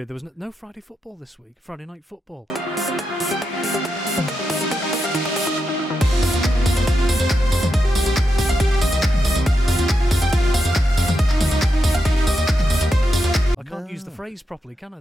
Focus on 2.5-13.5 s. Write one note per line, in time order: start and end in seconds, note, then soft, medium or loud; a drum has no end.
2.50 4.25 C4 medium
2.50 4.24 G4 medium
2.50 riser medium
2.55 4.26 F3 medium
2.55 2.61 F3 loud
2.55 4.26 G#3 medium
2.55 2.64 F5 loud
2.55 kick loud
2.55 closed hi-hat medium
2.66 2.75 F4 medium
2.66 2.71 F4 medium
2.77 2.85 G#3 medium
2.77 2.86 F4 medium
2.77 open hi-hat loud
2.88 2.96 C4 medium
2.88 2.97 F4 medium
2.88 closed hi-hat medium
2.99 3.04 G#3 loud
2.99 3.07 G#5 loud
2.99 kick loud
2.99 closed hi-hat medium
3.09 3.17 G3 medium
3.09 3.18 F4 medium
3.20 3.28 F3 medium
3.20 3.29 F4 medium
3.20 open hi-hat loud
3.31 3.39 G3 loud
3.31 3.40 G5 medium
3.31 closed hi-hat medium
3.42 3.47 G#3 loud
3.42 3.51 F4 medium
3.42 kick loud
3.42 closed hi-hat medium
3.52 3.60 G3 medium
3.52 3.61 F4 medium
3.63 3.69 G#3 medium
3.63 4.19 F5 loud
3.63 open hi-hat loud
3.74 3.82 G3 loud
3.74 closed hi-hat medium
3.85 3.90 F3 loud
3.85 kick loud
3.85 closed hi-hat medium
3.96 4.03 G3 medium
4.06 4.12 G#3 medium
4.06 open hi-hat loud
4.17 4.21 C4 medium
4.17 closed hi-hat medium
4.17 mid tom medium
4.28 5.56 D#3 medium
4.28 5.56 G3 medium
4.28 4.33 A#3 loud
4.28 5.56 A#3 medium
4.28 5.56 G4 medium
4.28 4.37 D#5 loud
4.28 kick loud
4.28 closed hi-hat medium
4.39 4.47 G3 loud
4.39 4.48 D#4 medium
4.50 4.57 D#3 medium
4.50 4.59 D#4 medium
4.50 kick loud
4.50 open hi-hat loud
4.61 4.66 G3 medium
4.61 4.69 D#4 medium
4.61 closed hi-hat medium
4.71 4.76 A#3 medium
4.71 4.80 G5 loud
4.71 kick loud
4.71 closed hi-hat medium
4.82 4.87 D#4 medium
4.82 4.91 D#4 medium
4.93 4.98 A#3 medium
4.93 5.02 D#4 medium
4.93 kick loud
4.93 open hi-hat loud
5.04 5.07 G3 medium
5.04 5.13 F5 loud
5.04 closed hi-hat medium
5.14 5.18 D#3 loud
5.14 5.24 D#4 medium
5.14 kick loud
5.14 closed hi-hat medium
5.25 5.28 G3 loud
5.25 5.34 D#4 medium
5.25 kick loud
5.36 5.39 G3 medium
5.36 5.58 D#5 loud
5.36 kick loud
5.36 open hi-hat loud
5.47 5.55 D#3 medium
5.47 kick medium
5.47 closed hi-hat medium
5.58 5.61 D#4 medium
5.69 5.76 D#4 medium
5.79 5.87 D#4 medium
5.90 5.98 D#3 medium
6.01 7.72 F3 medium
6.01 7.72 G#3 medium
6.01 7.72 C4 medium
6.01 9.43 G4 medium
6.01 6.10 C5 loud
6.01 kick loud
6.01 closed hi-hat medium
6.01 tambourine soft
6.01 crash loud
6.01 downlifter medium
6.12 6.21 F4 medium
6.22 6.30 F2 medium
6.22 6.31 F4 medium
6.22 open hi-hat loud
6.22 tambourine medium
6.33 6.41 D#2 medium
6.33 6.42 F4 medium
6.33 closed hi-hat medium
6.33 tambourine soft
6.44 6.53 D#5 medium
6.44 6.53 D#5 loud
6.44 kick loud
6.44 clap loud
6.44 closed hi-hat medium
6.44 tambourine soft
6.55 6.64 F4 medium
6.66 6.74 F2 loud
6.66 6.74 F4 medium
6.66 6.75 F4 medium
6.66 kick medium
6.66 open hi-hat loud
6.66 tambourine medium
6.76 6.84 F2 medium
6.76 6.85 C5 medium
6.76 closed hi-hat medium
6.76 tambourine soft
6.87 6.96 F4 medium
6.87 kick loud
6.87 closed hi-hat medium
6.87 tambourine soft
6.98 7.07 F4 medium
7.09 7.17 D#2 loud
7.09 7.65 C5 loud
7.09 open hi-hat loud
7.09 tambourine medium
7.20 7.28 F2 medium
7.20 closed hi-hat medium
7.20 tambourine soft
7.30 kick loud
7.30 clap loud
7.30 closed hi-hat medium
7.52 7.60 F2 loud
7.52 open hi-hat loud
7.52 tambourine medium
7.63 7.71 F2 medium
7.63 closed hi-hat medium
7.63 mid tom medium
7.63 tambourine soft
7.74 9.45 D#3 medium
7.74 9.45 G3 medium
7.74 11.15 C4 medium
7.74 7.82 D#5 loud
7.74 kick loud
7.74 closed hi-hat medium
7.74 tambourine soft
7.84 7.93 G4 medium
7.95 8.03 C2 loud
7.95 8.04 G4 medium
7.95 open hi-hat loud
7.95 tambourine medium
8.06 8.14 A#1 medium
8.06 8.15 G4 medium
8.06 closed hi-hat medium
8.06 tambourine soft
8.17 8.25 G5 loud
8.17 8.26 G5 loud
8.17 kick loud
8.17 clap loud
8.17 closed hi-hat medium
8.17 tambourine soft
8.27 8.36 G4 medium
8.38 8.46 C2 medium
8.38 8.47 G4 medium
8.38 kick medium
8.38 open hi-hat loud
8.38 tambourine medium
8.49 8.57 C2 medium
8.49 8.58 F5 loud
8.49 closed hi-hat medium
8.49 tambourine soft
8.60 8.69 G4 medium
8.60 kick loud
8.60 closed hi-hat medium
8.60 tambourine soft
8.70 8.79 G4 medium
8.70 8.80 G4 medium
8.81 8.89 A#1 medium
8.81 9.38 D#5 loud
8.81 open hi-hat loud
8.81 tambourine medium
8.92 9.00 C2 medium
8.92 closed hi-hat medium
8.92 tambourine soft
9.03 kick loud
9.03 clap loud
9.03 closed hi-hat medium
9.03 tambourine soft
9.14 mid tom medium
9.25 9.33 C2 loud
9.25 open hi-hat loud
9.25 tambourine medium
9.36 9.43 C2 medium
9.36 closed hi-hat medium
9.36 tambourine soft
9.46 11.17 F3 medium
9.46 11.17 G#3 medium
9.46 13.55 G4 medium
9.46 9.55 F5 loud
9.46 kick loud
9.46 closed hi-hat medium
9.46 tambourine soft
9.57 9.66 F4 medium
9.68 9.76 F2 medium
9.68 9.77 F4 medium
9.68 open hi-hat loud
9.68 tambourine medium
9.79 9.87 D#2 medium
9.79 9.87 F4 medium
9.79 closed hi-hat medium
9.79 tambourine soft
9.89 9.98 G#5 loud
9.89 kick loud
9.89 clap loud
9.89 closed hi-hat medium
9.89 tambourine soft
10.00 10.09 F4 medium
10.11 10.19 F2 medium
10.11 10.20 F4 medium
10.11 kick medium
10.11 open hi-hat loud
10.11 tambourine medium
10.22 10.30 F2 medium
10.22 10.31 G5 medium
10.22 10.31 G5 loud
10.22 closed hi-hat medium
10.22 tambourine soft
10.32 10.41 F4 medium
10.32 kick loud
10.32 closed hi-hat medium
10.32 tambourine soft
10.43 10.52 F4 medium
10.54 10.62 D#2 loud
10.54 11.10 F5 loud
10.54 open hi-hat loud
10.54 tambourine medium
10.65 10.73 F2 medium
10.65 closed hi-hat medium
10.65 tambourine soft
10.76 kick loud
10.76 clap loud
10.76 closed hi-hat medium
10.76 tambourine soft
10.97 11.05 F2 loud
10.97 open hi-hat loud
10.97 tambourine medium
11.08 11.16 F2 medium
11.08 closed hi-hat medium
11.08 mid tom medium
11.08 tambourine soft
11.19 12.90 D#3 medium
11.19 12.90 G3 medium
11.19 12.90 A#3 medium
11.19 11.28 D#5 loud
11.19 kick loud
11.19 closed hi-hat medium
11.19 tambourine soft
11.30 11.38 D#4 medium
11.30 11.39 D#4 medium
11.30 clap soft
11.40 11.49 D#2 medium
11.40 11.49 D#4 medium
11.40 open hi-hat loud
11.40 mid tom medium
11.40 tambourine medium
11.51 11.59 C#2 medium
11.51 11.60 D#4 medium
11.51 closed hi-hat medium
11.51 tambourine soft
11.62 11.71 G5 medium
11.62 11.71 G5 loud
11.62 kick loud
11.62 clap loud
11.62 closed hi-hat medium
11.62 tambourine soft
11.73 11.82 D#4 medium
11.84 11.92 D#2 loud
11.84 11.92 D#4 medium
11.84 11.93 D#4 medium
11.84 kick medium
11.84 open hi-hat loud
11.84 tambourine medium
11.94 12.02 D#2 medium
11.94 12.03 F5 medium
11.94 closed hi-hat medium
11.94 tambourine soft
12.05 12.14 D#4 medium
12.05 kick loud
12.05 closed hi-hat medium
12.05 tambourine soft
12.16 12.25 D#4 medium
12.27 12.35 C#2 loud
12.27 12.83 D#5 medium
12.27 12.83 D#5 loud
12.27 open hi-hat loud
12.27 tambourine medium
12.38 12.46 D#2 medium
12.38 closed hi-hat medium
12.38 tambourine soft
12.48 kick loud
12.48 clap loud
12.48 closed hi-hat medium
12.59 clap soft
12.59 mid tom medium
12.70 12.78 D#2 loud
12.70 open hi-hat loud
12.70 tambourine medium
12.81 12.89 D#2 medium
12.81 closed hi-hat medium
12.81 tambourine soft
12.91 13.55 F3 medium
12.91 13.55 G#3 medium
12.91 13.55 C4 medium
12.91 13.00 C5 loud
12.91 13.00 C5 medium
12.91 kick loud
12.91 closed hi-hat medium
12.91 tambourine soft
13.02 13.11 F4 medium
13.13 13.21 F2 medium
13.13 13.22 F4 medium
13.13 open hi-hat loud
13.13 ride medium
13.13 tambourine medium
13.24 13.32 D#2 medium
13.24 13.33 F4 medium
13.24 closed hi-hat medium
13.24 tambourine soft
13.35 13.44 D#5 loud
13.35 kick loud
13.35 clap loud
13.35 closed hi-hat medium
13.35 tambourine soft
13.46 13.54 F4 medium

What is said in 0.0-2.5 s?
There was no, no Friday football this week, Friday night football.